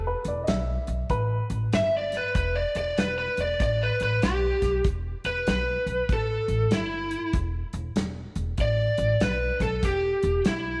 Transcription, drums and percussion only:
0.25 closed hi-hat
0.47 snare, closed hi-hat
0.87 closed hi-hat
1.10 kick, closed hi-hat
1.50 closed hi-hat
1.73 snare, closed hi-hat
2.12 snare, closed hi-hat
2.35 kick, closed hi-hat
2.75 closed hi-hat
2.98 snare, closed hi-hat
3.37 closed hi-hat
3.60 kick, closed hi-hat
4.00 closed hi-hat
4.22 snare, closed hi-hat
4.62 kick, snare, closed hi-hat
4.84 kick, closed hi-hat
5.24 closed hi-hat
5.47 snare, closed hi-hat
5.87 closed hi-hat
6.09 kick, closed hi-hat
6.48 closed hi-hat
6.71 snare, closed hi-hat
7.11 closed hi-hat
7.33 kick, closed hi-hat
7.73 closed hi-hat
7.96 snare, closed hi-hat
8.35 closed hi-hat
8.58 kick, closed hi-hat
8.98 closed hi-hat
9.20 snare, closed hi-hat
9.60 kick, snare, closed hi-hat
9.83 kick, closed hi-hat
10.23 closed hi-hat
10.45 snare, closed hi-hat

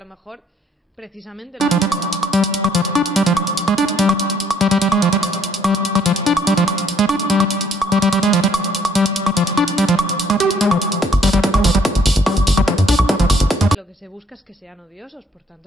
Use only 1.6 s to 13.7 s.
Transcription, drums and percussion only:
1.61 closed hi-hat
1.71 closed hi-hat
1.82 closed hi-hat
1.92 closed hi-hat, high woodblock
2.02 closed hi-hat
2.13 closed hi-hat
2.23 closed hi-hat, high woodblock
2.33 closed hi-hat
2.44 closed hi-hat
2.54 closed hi-hat
2.64 closed hi-hat, high woodblock
2.75 closed hi-hat
2.85 closed hi-hat
2.95 closed hi-hat, high woodblock
3.06 closed hi-hat
3.16 closed hi-hat
3.26 closed hi-hat
3.37 closed hi-hat, high woodblock
3.47 closed hi-hat
3.57 closed hi-hat
3.68 closed hi-hat, high woodblock
3.78 closed hi-hat
3.88 closed hi-hat
3.99 closed hi-hat
4.09 closed hi-hat, high woodblock
4.19 closed hi-hat
4.30 closed hi-hat
4.40 closed hi-hat
4.51 closed hi-hat, high woodblock
4.61 closed hi-hat
4.71 closed hi-hat
4.82 closed hi-hat
4.92 closed hi-hat, high woodblock
5.02 closed hi-hat
5.13 closed hi-hat
5.23 closed hi-hat, high woodblock
5.33 closed hi-hat
5.44 closed hi-hat
5.54 closed hi-hat
5.64 closed hi-hat, high woodblock
5.75 closed hi-hat
5.85 closed hi-hat
5.95 closed hi-hat, high woodblock
6.06 closed hi-hat
6.16 closed hi-hat
6.26 closed hi-hat
6.37 closed hi-hat, high woodblock
6.47 closed hi-hat
6.57 closed hi-hat
6.68 closed hi-hat, high woodblock
6.78 closed hi-hat
6.88 closed hi-hat
6.99 closed hi-hat
7.09 closed hi-hat, high woodblock
7.19 closed hi-hat
7.30 closed hi-hat
7.40 closed hi-hat, high woodblock
7.51 closed hi-hat
7.61 closed hi-hat
7.71 closed hi-hat
7.82 closed hi-hat, high woodblock
7.92 closed hi-hat
8.02 closed hi-hat
8.13 closed hi-hat, high woodblock
8.23 closed hi-hat
8.33 closed hi-hat
8.44 closed hi-hat
8.54 closed hi-hat, high woodblock
8.64 closed hi-hat
8.75 closed hi-hat
8.85 closed hi-hat, high woodblock
8.95 closed hi-hat
9.06 closed hi-hat
9.16 closed hi-hat
9.26 closed hi-hat, high woodblock
9.37 closed hi-hat
9.47 closed hi-hat
9.57 closed hi-hat, high woodblock
9.68 closed hi-hat
9.78 closed hi-hat
9.88 closed hi-hat
9.99 closed hi-hat, high woodblock
10.09 closed hi-hat
10.20 closed hi-hat
10.30 closed hi-hat, high woodblock
10.40 closed hi-hat
10.51 closed hi-hat
10.61 closed hi-hat
10.71 closed hi-hat, high woodblock
10.82 closed hi-hat
10.92 closed hi-hat
11.02 kick, closed hi-hat
11.13 closed hi-hat, high woodblock
11.23 open hi-hat
11.33 closed hi-hat
11.44 kick, closed hi-hat
11.54 closed hi-hat, high woodblock
11.64 open hi-hat
11.75 closed hi-hat
11.85 kick, closed hi-hat, high woodblock
11.95 closed hi-hat
12.06 open hi-hat
12.16 closed hi-hat
12.26 kick, open hi-hat, high woodblock
12.37 closed hi-hat
12.47 open hi-hat
12.57 closed hi-hat, high woodblock
12.68 kick, closed hi-hat
12.78 closed hi-hat
12.88 open hi-hat
12.99 closed hi-hat, high woodblock
13.09 kick, closed hi-hat
13.20 closed hi-hat
13.30 open hi-hat, high woodblock
13.40 closed hi-hat
13.50 kick, closed hi-hat
13.61 closed hi-hat
13.71 open hi-hat, high woodblock

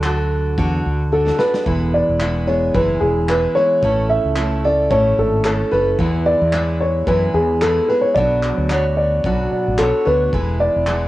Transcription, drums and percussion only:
0.03 clap
0.58 kick
1.27 snare
1.39 snare
1.54 snare
1.66 kick
2.20 clap
2.74 kick
3.29 clap
3.83 kick
4.36 clap
4.91 kick
5.45 clap
5.99 kick
6.53 clap
7.07 kick
7.62 clap
8.16 kick
8.43 clap
8.70 clap
9.24 kick
9.78 clap
10.33 kick
10.87 clap

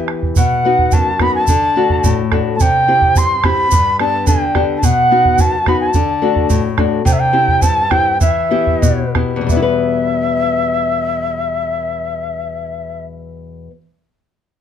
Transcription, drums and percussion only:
0.08 bombo rim
0.23 bombo low
0.36 bombo low, shaker
0.79 bombo low
0.91 bombo low, shaker
1.20 bombo rim, bombo low
1.47 bombo low, shaker
1.90 bombo low
2.04 bombo low, shaker
2.32 bombo rim, bombo low
2.60 bombo low, shaker
3.02 bombo low
3.16 bombo low, shaker
3.44 bombo rim, bombo low
3.71 bombo low, shaker
3.99 bombo rim
4.27 bombo low, shaker
4.55 bombo rim, bombo low
4.83 bombo low, shaker
5.25 bombo low
5.38 bombo low, shaker
5.66 bombo rim, bombo low
5.93 bombo low, shaker
6.36 bombo low
6.50 bombo low, shaker
6.78 bombo rim, bombo low
7.06 bombo low, shaker
7.48 bombo low
7.62 bombo low, shaker
7.91 bombo rim, bombo low
8.21 bombo low, shaker
8.67 bombo low
8.82 bombo low, shaker
9.15 bombo rim, bombo low
9.49 bombo low, shaker

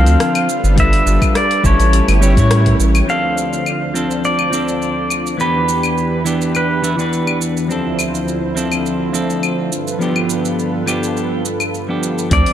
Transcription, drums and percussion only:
0.06 open hi-hat, shaker
0.20 cross-stick, open hi-hat, shaker
0.35 open hi-hat, claves
0.49 shaker
0.64 shaker
0.78 kick, open hi-hat, shaker
0.93 open hi-hat
1.07 shaker
1.22 kick, open hi-hat, claves, shaker
1.35 cross-stick, open hi-hat, shaker
1.51 open hi-hat
1.64 kick, shaker
1.80 open hi-hat, shaker
1.93 open hi-hat, shaker
2.08 open hi-hat, claves
2.23 shaker
2.37 kick, open hi-hat, shaker
2.51 cross-stick, open hi-hat, shaker
2.66 kick, open hi-hat
2.80 shaker
2.95 open hi-hat, claves, shaker
3.09 shaker
3.38 shaker
3.53 shaker
3.66 claves, shaker
3.96 shaker
4.11 shaker
4.24 shaker
4.39 claves
4.53 shaker
4.68 shaker
4.82 shaker
5.10 claves, shaker
5.27 shaker
5.40 shaker
5.69 shaker
5.83 claves, shaker
5.98 shaker
6.26 shaker
6.41 shaker
6.55 claves, shaker
6.84 shaker
6.99 shaker
7.13 shaker
7.27 claves
7.42 shaker
7.57 shaker
7.70 shaker
7.99 claves, shaker
8.15 shaker
8.28 shaker
8.57 shaker
8.72 claves, shaker
8.86 shaker
9.14 shaker
9.30 shaker
9.43 claves, shaker
9.72 shaker
9.88 shaker
10.01 shaker
10.16 claves
10.30 shaker
10.45 shaker
10.59 shaker
10.87 claves, shaker
11.03 shaker
11.17 shaker
11.45 shaker
11.60 claves, shaker
11.74 shaker
12.03 shaker
12.18 shaker
12.31 kick, open hi-hat, shaker
12.46 open hi-hat

